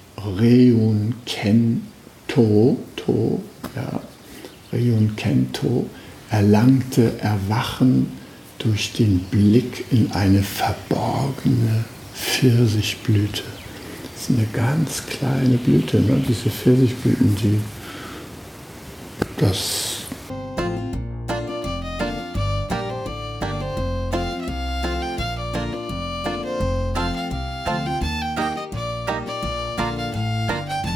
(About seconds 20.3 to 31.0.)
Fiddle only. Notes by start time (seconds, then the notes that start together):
Already playing: C5
21.48 D5
21.63 D5
21.83 D#5
21.99 F5
22.35 D5
22.70 A#4
22.89 C5
23.06 D5
23.42 D5
23.61 C5
24.12 F5
24.41 E5
24.47 F5
25.02 G5
25.18 F5
25.38 D5
25.54 A#4
25.74 D5
26.44 C5
26.96 F5
27.15 F5
27.31 F5
27.86 G5
28.02 A5
28.21 G5
28.38 G5
28.57 D#5
28.73 D5
29.27 D5
29.78 F5
29.98 F5
30.13 F5
30.68 G5
30.85 A5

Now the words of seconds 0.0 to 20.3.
Reun Kento, to, ja, Reun Kento erlangte Erwachen durch den Blick in eine verborgene Pfirsichblüte. Das ist eine ganz kleine Blüte, ne? diese Pfirsichblüten, die das,